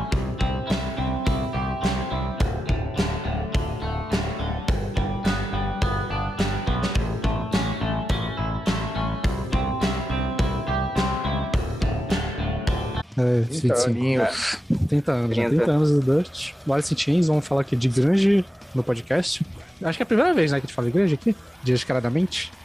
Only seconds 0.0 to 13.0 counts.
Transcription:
0.00 0.11 A3 medium
0.00 0.11 C#4 medium
0.00 0.67 E4 medium
0.11 0.29 C2 medium
0.11 1.54 C3 medium
0.11 kick loud
0.11 open hi-hat soft
0.39 0.58 C2 medium
0.39 0.96 C4 medium
0.39 kick medium
0.67 0.87 C2 medium
0.67 1.24 E4 medium
0.67 snare loud
0.67 open hi-hat soft
0.97 1.15 C2 medium
0.97 1.80 C4 medium
1.26 1.44 C2 medium
1.26 2.10 E4 medium
1.26 kick medium
1.26 open hi-hat soft
1.53 1.71 C2 medium
1.53 2.39 G4 medium
1.81 2.00 C2 medium
1.81 2.39 C4 medium
1.81 snare medium
1.81 open hi-hat soft
2.11 2.29 C2 medium
2.11 2.39 E4 medium
2.38 2.57 D1 medium
2.38 3.82 D2 medium
2.38 kick loud
2.38 open hi-hat soft
2.67 2.86 D1 medium
2.67 3.23 A2 medium
2.67 kick medium
2.96 3.14 D1 medium
2.96 3.52 D3 medium
2.96 snare medium
2.96 open hi-hat soft
3.24 3.42 D1 medium
3.24 4.09 A2 medium
3.53 3.71 D1 medium
3.53 4.38 D3 medium
3.53 kick medium
3.53 open hi-hat soft
3.82 3.99 D1 medium
3.82 4.67 A3 medium
4.10 4.28 D1 medium
4.10 4.67 A2 medium
4.10 snare medium
4.10 open hi-hat soft
4.39 4.56 D1 medium
4.39 4.68 D3 medium
4.68 4.86 G1 medium
4.68 6.10 G2 medium
4.68 kick loud
4.68 open hi-hat soft
4.95 5.14 G1 medium
4.95 5.53 G3 medium
4.95 kick medium
5.24 5.42 G1 medium
5.24 5.81 B3 medium
5.24 snare medium
5.24 open hi-hat soft
5.53 5.70 G1 medium
5.53 6.37 G3 medium
5.82 5.99 G1 medium
5.82 6.65 B3 medium
5.82 kick medium
5.82 open hi-hat soft
6.10 6.27 G1 medium
6.10 6.96 D4 medium
6.38 6.56 G1 medium
6.38 6.95 G3 medium
6.38 snare medium
6.38 open hi-hat soft
6.67 6.84 B1 medium
6.67 6.95 B3 soft
6.67 kick soft
6.83 snare medium
6.94 7.12 A1 medium
6.94 8.37 A2 medium
6.94 kick loud
6.94 open hi-hat soft
7.24 7.41 A1 medium
7.24 7.80 A3 medium
7.24 kick medium
7.52 7.70 A1 medium
7.52 8.09 C#4 medium
7.52 snare medium
7.52 open hi-hat soft
7.81 7.98 A1 medium
7.81 8.65 A3 medium
8.09 8.27 A1 medium
8.09 8.94 C#4 medium
8.09 kick medium
8.09 open hi-hat soft
8.37 8.56 A1 medium
8.37 9.81 E4 medium
8.66 8.84 A1 medium
8.66 9.24 A3 medium
8.66 snare medium
8.66 open hi-hat soft
8.95 9.13 A1 medium
8.95 9.24 C#4 medium
9.24 9.41 C2 medium
9.24 10.67 C3 medium
9.24 kick loud
9.24 open hi-hat soft
9.52 9.70 C2 medium
9.52 10.09 C4 medium
9.52 kick medium
9.81 9.98 C2 medium
9.81 10.38 E4 medium
9.81 snare medium
9.81 open hi-hat soft
10.10 10.27 C2 medium
10.10 10.95 C4 medium
10.39 10.56 C2 medium
10.39 11.23 E4 medium
10.39 kick loud
10.39 open hi-hat soft
10.67 10.85 C2 medium
10.67 11.53 G4 medium
10.96 11.13 C2 medium
10.96 11.53 C4 medium
10.96 snare medium
10.96 open hi-hat soft
11.24 11.42 C#2 medium
11.24 11.53 E4 medium
11.53 11.70 D1 medium
11.53 12.96 D2 medium
11.53 kick medium
11.53 open hi-hat soft
11.81 11.99 D1 medium
11.81 12.38 A2 medium
11.81 kick medium
12.09 12.27 D1 medium
12.09 12.67 D3 medium
12.09 snare medium
12.09 open hi-hat soft
12.38 12.55 D1 medium
12.38 13.02 A2 medium
12.67 12.84 D1 medium
12.67 13.02 D3 medium
12.67 kick medium
12.67 open hi-hat soft
12.95 13.02 D1 medium
12.95 13.02 A3 medium

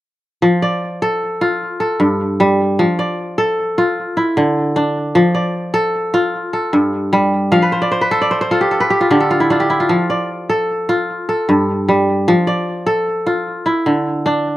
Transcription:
0.42 1.65 F3 medium
0.62 1.73 D5 medium
1.02 1.80 A4 medium
1.41 2.93 F4 medium
1.80 3.12 A4 medium
2.00 2.83 G2 medium
2.40 2.83 G3 medium
2.79 4.02 F3 medium
2.99 4.10 D5 medium
3.38 4.70 A4 medium
3.78 4.23 F4 medium
4.17 5.21 E4 medium
4.37 5.20 D3 medium
4.76 6.44 D4 medium
5.15 6.38 F3 medium
5.35 6.45 D5 medium
5.74 6.53 A4 medium
6.14 7.65 F4 medium
6.53 7.85 A4 medium
6.73 7.57 G2 medium
7.13 7.57 G3 medium
7.52 8.76 F3 medium
7.52 8.52 F5 medium
7.62 7.98 B4 medium
7.72 7.91 C5 medium
7.82 8.21 D5 medium
7.92 8.11 C5 medium
8.01 8.37 B4 medium
8.11 8.51 A4 medium
8.11 8.30 C5 medium
8.22 9.32 D5 medium
8.31 8.41 C5 medium
8.41 8.86 C5 medium
8.51 9.00 F4 medium
8.51 8.71 A4 medium
8.61 8.90 G4 medium
8.71 9.20 A4 medium
8.80 10.03 B4 medium
8.90 9.10 G4 medium
9.01 9.30 F4 medium
9.11 9.94 D3 medium
9.11 9.60 G4 medium
9.20 10.49 A4 medium
9.31 9.50 F4 medium
9.40 9.69 E4 medium
9.50 11.18 D4 medium
9.50 9.76 F4 medium
9.60 11.01 G4 medium
9.70 9.95 E4 medium
9.80 10.89 F4 medium
9.89 11.13 F3 medium
10.10 11.21 D5 medium
10.49 11.28 A4 medium
10.89 12.40 F4 medium
11.29 12.61 A4 medium
11.49 12.32 G2 medium
11.89 12.32 G3 medium
12.28 13.51 F3 medium
12.47 13.58 D5 medium
12.87 14.18 A4 medium
13.27 13.72 F4 medium
13.66 14.57 E4 medium
13.86 14.57 D3 medium
14.26 14.57 D4 medium

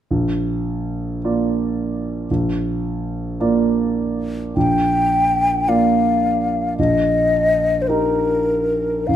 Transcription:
0.11 1.19 A#1 soft
1.24 2.26 A#3 soft
1.24 2.26 F4 soft
1.24 2.26 D5 soft
2.31 3.37 A#1 soft
3.40 4.52 A#3 soft
3.40 4.53 F4 soft
3.40 4.53 D5 soft
4.56 5.64 A#1 soft
4.56 5.70 G5 medium
5.68 6.74 A#3 soft
5.68 6.74 F4 soft
5.68 6.75 D5 soft
5.68 6.77 F5 soft
6.78 7.86 A#1 soft
6.78 7.83 D#5 medium
7.82 7.89 C5 soft
7.88 9.05 D#4 soft
7.88 9.05 G4 soft
7.88 9.09 A#4 medium
7.88 9.05 A#4 soft
9.07 9.15 A1 soft
9.07 9.15 F5 medium

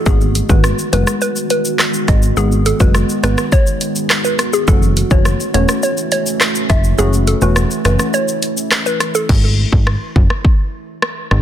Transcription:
0.00 6.94 F#4 medium
0.06 0.42 G#1 loud
0.06 0.28 D#3 loud
0.06 4.64 D#3 medium
0.06 0.28 G#3 medium
0.06 4.64 G#3 medium
0.06 4.64 B3 medium
0.06 0.28 B3 medium
0.06 0.28 F#4 loud
0.06 0.18 G#4 loud
0.06 kick loud
0.06 shaker medium
0.21 shaker soft
0.35 closed hi-hat medium
0.35 shaker medium
0.49 0.73 G#1 medium
0.49 0.71 D#3 medium
0.49 0.71 G#3 medium
0.49 0.71 B3 medium
0.49 0.71 F#4 medium
0.49 0.62 B4 medium
0.49 kick loud
0.49 shaker medium
0.64 cross-stick loud
0.64 shaker medium
0.79 shaker medium
0.93 1.05 F#1 medium
0.93 1.14 D#3 medium
0.93 1.14 G#3 medium
0.93 1.14 B3 medium
0.93 1.15 F#4 medium
0.93 1.05 B4 medium
0.93 closed hi-hat medium
0.93 shaker medium
1.07 cross-stick medium
1.07 shaker medium
1.21 1.34 B4 medium
1.21 shaker medium
1.36 shaker medium
1.50 1.63 B4 medium
1.50 closed hi-hat medium
1.50 shaker medium
1.65 shaker medium
1.79 cross-stick loud
1.79 clap loud
1.79 shaker medium
1.94 shaker medium
2.08 2.32 G#1 medium
2.08 2.20 D#5 medium
2.08 kick medium
2.08 cross-stick medium
2.08 closed hi-hat medium
2.08 shaker medium
2.23 shaker medium
2.37 2.73 G#1 loud
2.37 2.58 D#3 loud
2.37 2.59 G#3 medium
2.37 2.59 B3 medium
2.37 2.59 F#4 loud
2.37 2.49 G#4 loud
2.37 shaker medium
2.52 shaker medium
2.66 2.78 A4 medium
2.66 closed hi-hat medium
2.66 shaker medium
2.80 3.04 F#1 medium
2.80 3.02 D#3 medium
2.80 3.02 G#3 medium
2.80 3.02 B3 medium
2.80 3.02 F#4 medium
2.80 2.92 B4 medium
2.80 kick loud
2.80 shaker medium
2.94 cross-stick loud
2.94 shaker medium
3.09 shaker medium
3.23 3.35 G#1 medium
3.23 3.45 D#3 medium
3.23 3.45 G#3 medium
3.23 3.45 B3 medium
3.23 3.45 F#4 medium
3.23 3.36 B4 medium
3.23 cross-stick loud
3.23 closed hi-hat medium
3.23 shaker medium
3.38 cross-stick loud
3.38 shaker medium
3.52 3.93 C#5 loud
3.52 kick medium
3.52 shaker medium
3.67 shaker medium
3.81 closed hi-hat medium
3.81 shaker medium
3.96 shaker medium
4.10 cross-stick loud
4.10 clap loud
4.10 shaker medium
4.25 4.37 B4 medium
4.25 shaker medium
4.39 cross-stick loud
4.39 closed hi-hat medium
4.39 shaker medium
4.53 4.66 G#4 medium
4.53 shaker medium
4.67 5.04 F#1 loud
4.67 4.89 E3 loud
4.67 9.25 E3 medium
4.67 4.89 A3 medium
4.67 9.25 A3 medium
4.67 9.25 C#4 medium
4.67 4.89 C#4 medium
4.67 4.90 F#4 loud
4.67 4.80 A4 loud
4.67 kick loud
4.67 shaker medium
4.83 shaker medium
4.97 closed hi-hat medium
4.97 shaker medium
5.11 5.35 F#1 medium
5.11 5.32 E3 medium
5.11 5.33 A3 medium
5.11 5.33 C#4 medium
5.11 5.33 F#4 medium
5.11 5.23 C#5 medium
5.11 kick loud
5.11 shaker medium
5.25 cross-stick loud
5.25 shaker medium
5.40 shaker medium
5.54 5.66 E1 loud
5.54 5.76 E3 medium
5.54 5.76 A3 medium
5.54 5.76 C#4 medium
5.54 5.76 F#4 medium
5.54 5.66 C#5 medium
5.54 closed hi-hat medium
5.54 shaker medium
5.69 cross-stick loud
5.69 shaker medium
5.83 5.95 C#5 medium
5.83 shaker medium
5.97 shaker medium
6.12 6.24 C#5 medium
6.12 closed hi-hat medium
6.12 shaker medium
6.26 shaker medium
6.41 cross-stick loud
6.41 clap loud
6.41 shaker medium
6.55 shaker medium
6.70 6.94 F#1 loud
6.70 6.82 E5 medium
6.70 kick medium
6.70 cross-stick medium
6.70 closed hi-hat medium
6.70 shaker medium
6.84 shaker medium
6.98 7.34 F#1 loud
6.98 7.20 E3 medium
6.98 7.20 A3 medium
6.98 7.20 C#4 medium
6.98 9.27 E4 medium
6.98 7.20 F#4 loud
6.98 7.11 G#4 loud
6.98 shaker medium
7.13 shaker medium
7.27 7.40 A4 medium
7.27 closed hi-hat medium
7.27 shaker medium
7.41 7.66 E1 medium
7.41 7.63 E3 medium
7.41 7.63 A3 medium
7.41 7.63 C#4 medium
7.41 7.64 F#4 medium
7.41 7.54 B4 medium
7.41 shaker medium
7.56 cross-stick loud
7.56 shaker medium
7.71 shaker medium
7.85 7.97 F#1 medium
7.85 8.07 E3 medium
7.85 8.07 A3 medium
7.85 8.07 C#4 medium
7.85 8.07 F#4 medium
7.85 7.97 B4 medium
7.85 cross-stick loud
7.85 closed hi-hat medium
7.85 shaker medium
7.99 cross-stick medium
7.99 shaker medium
8.14 8.55 C#5 loud
8.14 shaker medium
8.28 shaker medium
8.43 closed hi-hat medium
8.43 shaker medium
8.57 shaker medium
8.72 cross-stick loud
8.72 clap loud
8.72 shaker medium
8.86 8.98 B4 medium
8.86 shaker medium
9.00 cross-stick loud
9.00 closed hi-hat medium
9.00 shaker medium
9.15 9.27 A4 medium
9.15 shaker medium
9.29 9.65 G#1 loud
9.29 kick loud
9.29 crash medium
9.73 9.96 G#1 medium
9.73 kick loud
9.87 cross-stick loud
10.16 10.28 F#1 medium
10.16 kick loud
10.30 cross-stick medium
10.45 kick medium
11.02 cross-stick loud
11.31 11.42 G#1 medium
11.31 cross-stick medium

